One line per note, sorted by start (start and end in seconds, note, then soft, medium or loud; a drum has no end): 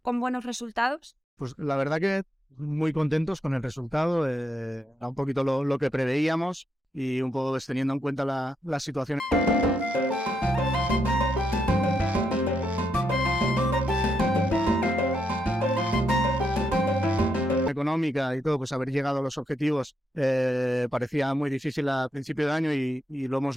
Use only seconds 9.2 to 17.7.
9.20 9.34 C6 loud
9.31 9.43 F2 medium
9.31 9.42 C4 loud
9.31 9.42 D4 loud
9.31 9.42 F4 medium
9.31 9.63 F5 medium
9.31 high bongo loud
9.31 high conga loud
9.31 high timbale loud
9.31 long guiro loud
9.47 9.59 F2 loud
9.47 9.57 C4 loud
9.47 9.57 D4 medium
9.47 9.57 F4 medium
9.47 high bongo medium
9.47 high conga loud
9.47 high timbale loud
9.47 long guiro loud
9.63 9.75 F2 medium
9.63 9.73 C4 medium
9.63 9.73 D4 medium
9.63 9.73 F4 loud
9.63 high bongo medium
9.63 high conga medium
9.63 high timbale loud
9.63 long guiro medium
9.80 10.09 F5 medium
9.94 10.07 C3 medium
9.94 10.07 C4 medium
9.94 10.08 C5 medium
9.94 cowbell loud
9.94 high conga soft
9.94 low agogo medium
9.94 long guiro medium
10.10 10.36 A3 medium
10.10 10.36 A4 medium
10.10 10.56 G5 medium
10.10 10.36 A5 medium
10.10 high conga soft
10.26 cowbell medium
10.26 high conga medium
10.26 low timbale medium
10.26 low agogo loud
10.26 short guiro medium
10.42 10.86 C2 loud
10.42 10.55 F3 medium
10.42 10.55 F4 medium
10.42 10.55 F5 medium
10.42 cowbell medium
10.42 high conga soft
10.42 short guiro medium
10.55 10.70 C4 medium
10.55 10.70 C5 medium
10.55 10.60 A#5 medium
10.55 10.71 C6 medium
10.55 cowbell loud
10.55 high conga soft
10.55 low agogo medium
10.55 long guiro medium
10.59 10.76 A5 loud
10.73 10.99 F3 medium
10.73 10.99 F4 medium
10.73 11.00 F5 medium
10.73 10.89 C6 loud
10.73 cowbell medium
10.73 high conga soft
10.73 low agogo loud
10.89 11.63 C2 medium
10.89 10.96 C6 loud
10.89 cowbell medium
10.89 high conga medium
10.89 low timbale medium
10.89 short guiro medium
11.05 11.31 C4 medium
11.05 11.31 C5 medium
11.05 11.35 A#5 loud
11.05 11.31 C6 medium
11.05 cowbell medium
11.05 high conga medium
11.05 low agogo medium
11.05 short guiro medium
11.21 cowbell loud
11.21 high conga soft
11.21 low agogo loud
11.21 long guiro medium
11.36 11.62 G3 medium
11.36 11.62 G4 medium
11.36 11.62 G5 medium
11.36 11.55 G5 medium
11.36 high conga soft
11.52 11.70 A5 medium
11.52 cowbell medium
11.52 high conga loud
11.52 low timbale medium
11.52 low agogo medium
11.52 short guiro medium
11.68 11.97 G2 loud
11.68 11.94 C4 medium
11.68 11.94 C5 medium
11.68 12.31 G5 medium
11.68 11.94 C6 medium
11.68 cowbell medium
11.68 high conga loud
11.68 low conga medium
11.68 low agogo loud
11.68 short guiro medium
11.83 cowbell loud
11.83 high conga soft
11.83 low conga medium
11.83 low agogo medium
11.83 long guiro medium
11.99 12.14 G2 medium
11.99 12.25 E3 medium
11.99 12.26 E4 medium
11.99 12.26 E5 medium
11.99 cowbell medium
11.99 high conga soft
12.15 12.88 F2 loud
12.15 cowbell medium
12.15 high conga medium
12.15 low timbale medium
12.15 low agogo loud
12.15 short guiro medium
12.31 12.44 C3 medium
12.31 12.44 C4 medium
12.31 12.44 C5 medium
12.31 cowbell medium
12.31 high conga medium
12.31 short guiro medium
12.46 12.60 C3 medium
12.46 12.60 C4 medium
12.46 12.60 C5 medium
12.46 cowbell loud
12.46 high conga soft
12.46 low agogo medium
12.46 long guiro medium
12.62 12.88 A3 medium
12.62 12.88 A4 medium
12.62 12.88 A5 medium
12.62 high conga soft
12.78 cowbell medium
12.78 high conga medium
12.78 low timbale medium
12.78 low agogo loud
12.78 short guiro medium
12.93 13.38 C2 medium
12.93 13.07 F3 medium
12.93 13.07 F4 medium
12.93 13.07 F5 medium
12.93 13.00 D6 loud
12.93 cowbell medium
12.93 high conga soft
12.93 short guiro medium
13.09 13.23 C4 medium
13.09 13.23 C5 medium
13.09 13.59 C6 loud
13.09 13.23 C6 medium
13.09 cowbell loud
13.09 high conga soft
13.09 low agogo medium
13.09 long guiro medium
13.25 13.51 F3 medium
13.25 13.51 F4 medium
13.25 13.51 F5 medium
13.25 cowbell medium
13.25 high conga soft
13.25 low agogo loud
13.41 14.14 C2 medium
13.41 cowbell medium
13.41 high conga medium
13.41 low timbale medium
13.41 short guiro medium
13.56 13.82 C4 medium
13.56 13.83 C5 medium
13.56 13.83 C6 medium
13.56 13.72 D6 loud
13.56 cowbell medium
13.56 high conga medium
13.56 low agogo medium
13.56 short guiro medium
13.72 13.79 A#5 loud
13.72 cowbell loud
13.72 high conga soft
13.72 low agogo loud
13.72 long guiro medium
13.88 14.14 G3 medium
13.88 14.14 G4 medium
13.88 14.14 G5 medium
13.88 14.21 A5 loud
13.88 high conga soft
14.04 cowbell medium
14.04 high conga loud
14.04 low timbale medium
14.04 low agogo medium
14.04 short guiro medium
14.19 14.49 G2 loud
14.19 14.45 C4 medium
14.19 14.45 C5 medium
14.19 14.51 G5 loud
14.19 14.46 C6 medium
14.19 cowbell medium
14.19 high conga loud
14.19 low conga medium
14.19 low agogo loud
14.19 short guiro medium
14.35 cowbell loud
14.35 high bongo medium
14.35 high conga soft
14.35 low conga medium
14.35 low agogo medium
14.35 long guiro medium
14.51 14.66 G2 medium
14.51 14.77 E3 medium
14.51 14.77 E4 medium
14.51 14.77 E5 medium
14.51 14.84 A#5 loud
14.51 cowbell medium
14.51 low bongo medium
14.51 high conga soft
14.67 15.40 F2 medium
14.67 cowbell medium
14.67 low bongo medium
14.67 high conga medium
14.67 low timbale medium
14.67 low agogo loud
14.67 short guiro medium
14.82 14.96 C3 medium
14.82 14.96 C4 medium
14.82 14.96 C5 medium
14.82 15.16 F5 medium
14.82 cowbell medium
14.82 low bongo loud
14.82 high conga medium
14.82 short guiro medium
14.98 15.11 C3 medium
14.98 15.11 C4 medium
14.98 15.11 C5 medium
14.98 cowbell loud
14.98 high conga soft
14.98 low agogo medium
14.98 long guiro medium
15.14 15.40 A3 medium
15.14 15.40 A4 medium
15.14 15.63 G5 medium
15.14 15.40 A5 medium
15.14 high conga soft
15.30 cowbell medium
15.30 high conga medium
15.30 low timbale medium
15.30 low agogo loud
15.30 short guiro medium
15.46 15.90 A2 loud
15.46 15.59 F3 medium
15.46 15.59 F4 medium
15.46 15.59 F5 medium
15.46 cowbell medium
15.46 high conga soft
15.46 short guiro medium
15.61 15.74 C4 medium
15.61 15.75 C5 medium
15.61 15.78 A5 loud
15.61 15.75 C6 medium
15.61 cowbell loud
15.61 high conga soft
15.61 low agogo medium
15.61 long guiro medium
15.77 16.03 F3 medium
15.77 16.03 F4 medium
15.77 16.03 F5 medium
15.77 15.92 C6 loud
15.77 cowbell medium
15.77 high conga soft
15.77 low agogo loud
15.92 16.66 C2 loud
15.92 15.98 C6 medium
15.92 cowbell medium
15.92 high conga medium
15.92 low timbale medium
15.92 short guiro medium
16.08 16.34 C4 medium
16.08 16.35 C5 medium
16.08 16.38 A#5 loud
16.08 16.35 C6 medium
16.08 cowbell medium
16.08 high conga medium
16.08 low agogo medium
16.08 short guiro medium
16.24 cowbell loud
16.24 high conga soft
16.24 low agogo loud
16.24 long guiro medium
16.40 16.66 G3 medium
16.40 16.66 G4 medium
16.40 16.58 G5 medium
16.40 16.66 G5 medium
16.40 high conga soft
16.56 16.71 A5 loud
16.56 cowbell medium
16.56 high conga loud
16.56 low timbale medium
16.56 low agogo medium
16.56 short guiro medium
16.71 17.15 G2 medium
16.71 16.97 C4 medium
16.71 16.98 C5 medium
16.71 17.31 G5 medium
16.71 16.98 C6 medium
16.71 cowbell medium
16.71 high conga medium
16.71 low conga medium
16.71 low agogo loud
16.71 short guiro medium
16.87 cowbell loud
16.87 high conga soft
16.87 low agogo medium
16.87 long guiro medium
17.03 17.29 E3 medium
17.03 17.29 E4 medium
17.03 17.29 E5 medium
17.03 cowbell medium
17.03 high conga soft
17.18 17.68 F2 medium
17.18 cowbell medium
17.18 high conga medium
17.18 low timbale medium
17.18 low agogo loud
17.18 short guiro medium
17.34 17.47 C3 medium
17.34 17.48 C4 medium
17.34 17.48 C5 medium
17.34 cowbell medium
17.34 high conga medium
17.34 short guiro medium
17.50 17.63 C3 medium
17.50 17.63 C4 medium
17.50 17.63 C5 medium
17.50 cowbell loud
17.50 high conga soft
17.50 low agogo medium
17.50 long guiro medium